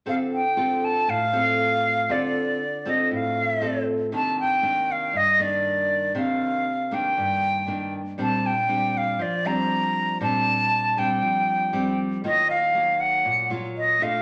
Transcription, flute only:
\new Staff \with { instrumentName = "Flute" } { \time 4/4 \key d \phrygian \tempo 4 = 118 f''8 g''4 a''8 f''2 | d''4. ees''8 f''4. r8 | a''8 g''4 f''8 ees''8 d''4. | f''4. g''2 r8 |
a''8 g''4 f''8 d''8 bes''4. | a''4. g''2 r8 | ees''8 f''4 ges''4 r8 ees''8 f''8 | }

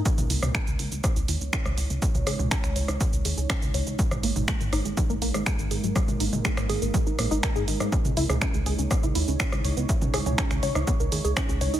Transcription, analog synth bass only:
\new Staff \with { instrumentName = "Analog synth bass" } { \clef bass \time 4/4 \key cis \dorian \tempo 4 = 122 r16 cis,16 cis,16 cis,16 r16 cis,16 cis,16 cis,16 r16 cis,16 dis,16 cis,16 r16 cis,16 cis,16 cis,16 | r16 cis,16 cis,16 cis,16 r16 cis,16 cis,16 cis,16 r16 cis,16 dis,16 cis,16 r16 cis,16 cis,16 cis,16 | r16 gis,,16 gis,,16 gis,,16 r16 gis,,16 gis,,16 gis,,16 r16 gis,,16 ais,,16 gis,,16 r16 gis,,16 gis,,16 gis,,16 | r16 gis,,16 gis,,16 gis,,16 r16 gis,,16 gis,,16 gis,,16 r16 gis,,16 ais,,16 gis,,16 r16 gis,,16 gis,,16 gis,16 |
r16 cis,16 cis,16 cis,16 r16 cis,16 cis,16 cis,16 r16 cis,16 dis,16 cis,16 r16 cis,16 cis,16 cis,16 | r16 cis,16 cis,16 cis,16 r16 cis,16 cis,16 cis,16 r16 cis,16 dis,16 cis,16 r16 cis,16 cis,16 cis,16 | }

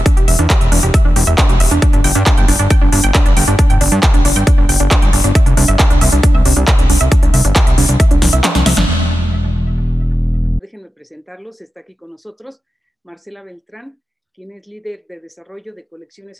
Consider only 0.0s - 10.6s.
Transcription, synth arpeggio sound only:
\new Staff \with { instrumentName = "Synth arpeggio sound" } { \time 4/4 \key c \lydian \tempo 4 = 136 d'16 g'16 e''16 d'16 g'16 e''16 d'16 g'16 e''16 d'16 g'16 e''16 d'16 g'16 e''16 d'16 | d'16 d'16 g''16 d'16 d'16 g''16 d'16 d'16 g''16 d'16 d'16 g''16 d'16 d'16 g''16 d'16 | d'16 g''16 d'16 d'16 g''16 d'16 d'16 g''16 d'16 d'16 g''16 d'16 d'16 g''16 d'16 d'16 | e''16 d'16 d'16 e''16 d'16 d'16 e''16 d'16 d'16 e''16 d'16 d'16 e''16 d'16 d'16 e''16 |
d'16 d'16 e''16 d'16 d'16 e''16 d'16 d'16 e''16 d'16 d'16 e''16 d'16 d'16 e''16 d'16 | r1 | }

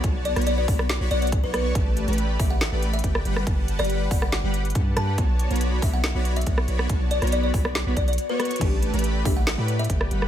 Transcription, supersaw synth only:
\new Staff \with { instrumentName = "Supersaw synth" } { \time 4/4 \key b \minor \tempo 4 = 140 <b fis' cis'' d'' a''>8. <b fis' cis'' d'' b''>8. <b fis' cis'' d'' b''>16 r8 <b fis' cis'' d'' b''>16 <b fis' cis'' d'' fis''>16 r8 <b fis' cis'' d'' cis'''>8. | <a g' b' d'' a''>8. <a g' b' d'' b''>8. <a g' b' d'' b''>16 r8 <a g' b' d'' b''>8 r16 <a g' b' d'' g''>8 <g g' b' fis'' b''>8 | <g g' b' fis'' a''>8. <g g' b' fis'' b''>8. <g g' b' fis'' b''>16 r8 <g g' b' fis'' b''>8 r16 <g g' b' fis'' a''>8 <g g' b' fis'' b''>8 | <b fis' cis'' d'' a''>8. <b fis' cis'' d'' b''>8. <b fis' cis'' d'' b''>16 r8 <b fis' cis'' d'' b''>8 r16 <b fis' cis'' d'' fis''>8 <b fis' cis'' d'' b''>8 |
<b fis' cis'' d'' a''>8. <b fis' cis'' d'' b''>8. <b fis' cis'' d'' b''>16 r8 <b fis' cis'' d'' b''>16 <b fis' cis'' d'' fis''>16 r8 <b fis' cis'' d'' cis'''>8. | <a g' b' d'' a''>8. <a g' b' d'' b''>8. <a g' b' d'' b''>16 r8 <a g' b' d'' b''>8 r16 <a g' b' d'' g''>8 <g g' b' fis'' b''>8 | }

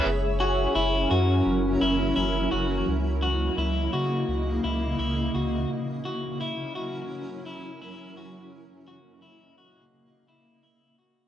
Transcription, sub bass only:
\new Staff \with { instrumentName = "Sub bass" } { \clef bass \time 4/4 \key fis \mixolydian \tempo 4 = 85 fis,,4 fis,,8 fis,8 fis,,8 fis,,8 fis,,8 fis,,8 | cis,4 cis,8 cis8 cis,8 cis,8 cis,8 cis,8 | r1 | r1 | }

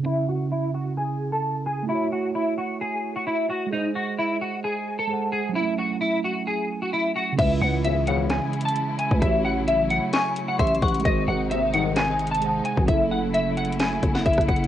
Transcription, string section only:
\new Staff \with { instrumentName = "String section" } { \clef bass \time 4/4 \key cis \minor \tempo 4 = 131 << { r1 | r1 | r1 | r1 |
<cis e'>1~ | <cis e'>1 | <bis, dis'>1 | <cis e'>1 | } \\ { r1 | r1 | r1 | r1 |
<e gis>1 | <fis a>1 | <dis gis>1 | <fis a>1 | } >> }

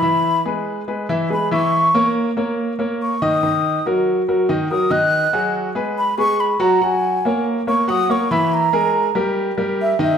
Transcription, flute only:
\new Staff \with { instrumentName = "Flute" } { \time 4/4 \key e \lydian \tempo 4 = 142 b''4 r2 b''8 cis'''8~ | cis'''4 r2 cis'''8 dis'''8~ | dis'''4 r2 dis'''8 fis'''8~ | fis'''4 r4 b''8 cis'''8 b''8 ais''8 |
gis''4. r8 cis'''8 dis'''8 cis'''8 b''8 | bes''4. r4. e''8 e''8 | }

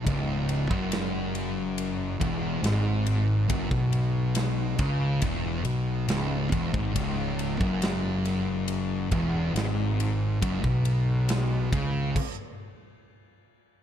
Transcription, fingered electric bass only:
\new Staff \with { instrumentName = "Fingered electric bass" } { \clef bass \time 4/4 \key cis \minor \tempo 4 = 69 cis,,8. r4. r16 e,,8 gis,,4 | fis,,16 b,,4~ b,,16 cis,8 e,,8 b,,8 cis,,8 e,,16 gis,,16 | cis,,8. fis,,4.~ fis,,16 e,,8 gis,,4 | fis,,16 b,,4~ b,,16 cis,8 r2 | }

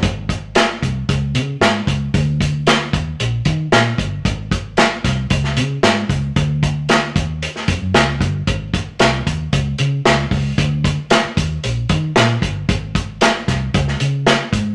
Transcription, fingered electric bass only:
\new Staff \with { instrumentName = "Fingered electric bass" } { \clef bass \time 4/4 \key aes \mixolydian \tempo 4 = 114 aes,,4. c,8 des,8 des8 aes,8 des,8 | d,4. ees,8 bes,,8 ees8 bes,8 g,,8 | aes,,4. c,8 des,8 des8 aes,8 des,8 | d,4. ees,8. r16 f,16 ges,16 des,8 g,,8 |
aes,,4 c,8 ees,8 des,8 des8 des,8 des,8 | d,4 r8 ees,8 bes,,8 ees8 bes,8 g,,8 | aes,,4. c,8 des,8 des4 aes,8 | }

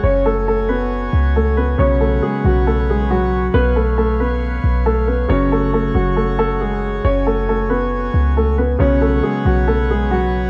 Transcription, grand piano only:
\new Staff \with { instrumentName = "Grand piano" } { \time 4/4 \key fis \minor \tempo 4 = 137 <cis' cis''>8 <a a'>8 <a a'>8 <b b'>4. <a a'>8 <b b'>8 | <cis' cis''>8 <a a'>8 <gis gis'>8 <fis fis'>8 <a a'>8 <gis gis'>8 <fis fis'>4 | <b b'>8 <a a'>8 <a a'>8 <b b'>4. <a a'>8 <b b'>8 | <cis' cis''>8 <a a'>8 <a a'>8 <fis fis'>8 <a a'>8 <a a'>8 <gis gis'>4 |
<cis' cis''>8 <a a'>8 <a a'>8 <b b'>4. <a a'>8 <b b'>8 | <cis' cis''>8 <a a'>8 <gis gis'>8 <fis fis'>8 <a a'>8 <gis gis'>8 <fis fis'>4 | }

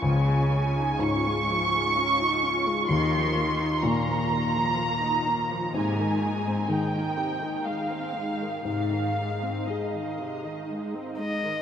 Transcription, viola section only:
\new Staff \with { instrumentName = "Viola section" } { \clef bass \time 3/4 \key aes \major \tempo 4 = 62 << { f'2.~ | f'2. | ees'2. | ees'2. | } \\ { f16 aes16 des'16 ees'16 des'16 aes16 f16 aes16 des'16 ees'16 des'16 aes16 | ees16 f16 bes16 ees'16 bes16 f16 ees16 f16 bes16 ees'16 bes16 f16 | c16 ees16 aes16 c'16 aes16 ees16 c16 ees16 aes16 c'16 aes16 ees16 | c16 ees16 aes16 c'16 aes16 ees16 c16 ees16 aes16 c'16 aes16 ees16 | } >> }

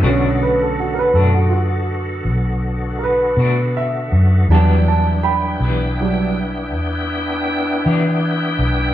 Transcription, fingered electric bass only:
\new Staff \with { instrumentName = "Fingered electric bass" } { \clef bass \time 12/8 \key b \minor \tempo 4. = 54 b,,4. fis,4. b,,4. b,4 fis,8 | e,4. b,,4. e,4. e4 b,,8 | }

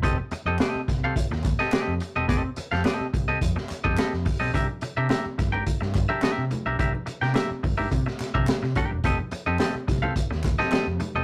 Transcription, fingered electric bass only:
\new Staff \with { instrumentName = "Fingered electric bass" } { \clef bass \time 4/4 \key f \major \tempo 4 = 107 f,,16 r8 f,16 r8 c,8 r16 ees,8 r8 f,16 r16 e,,16 | f,,16 r8 f,16 r8 c,8 f,16 r8 f,16 r16 f,16 r16 b,,16 | c,16 r8 c16 r8 g,,8 r16 g,8 r8 c16 r16 b,,16 | c,16 r8 c16 r8 g,,8 c16 r8 c16 r16 c16 r16 e,,16 |
f,,16 r8 f,16 r8 c,8 r16 ees,8 r8 f,16 r16 e,,16 | }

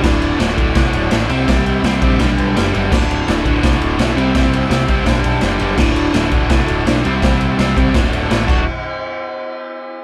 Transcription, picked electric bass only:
\new Staff \with { instrumentName = "Picked electric bass" } { \clef bass \time 4/4 \key d \mixolydian \tempo 4 = 167 d,,4 d,,8 d,,8 c,8 d,,8 a,,8 c,8 | c,4 c,8 bes,,8 b,,8 b,,8 fis,,8 fis,,8 | d,,4 d,,8 d,,8 c,8 d,,8 b,,8 c,8 | c,4 c,8 c,8 b,,8 b,,8 fis,,8 fis,,8 |
d,,4 d,,8 d,,8 c,8 d,,8 b,,8 c,8 | c,4 c,8 c,8 d,,8 d,,8 a,,8 d,,8 | r1 | }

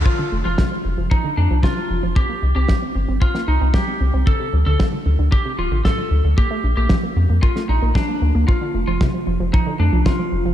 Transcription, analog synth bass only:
\new Staff \with { instrumentName = "Analog synth bass" } { \clef bass \time 4/4 \key bes \major \tempo 4 = 114 r8 f,,16 f,,16 r8 f,,16 f,,16 r8 f,16 c,16 r8 f,,16 f,,16 | r8 c,16 c,16 r8 g,,16 g,,16 r8 c,16 c,16 r8 c,16 c,16 | r8 d,16 d,16 r8 d,16 d,16 r8 d,,16 a,,16 r8 d,16 d,16 | r8 bes,,16 bes,,16 r8 f,16 f,16 r8 bes,,16 bes,,16 r8 d,16 d,16 |
r8 f,,16 f,,16 r8 f,,16 f,,16 r8 f,16 c,16 r8 f,,16 f,,16 | }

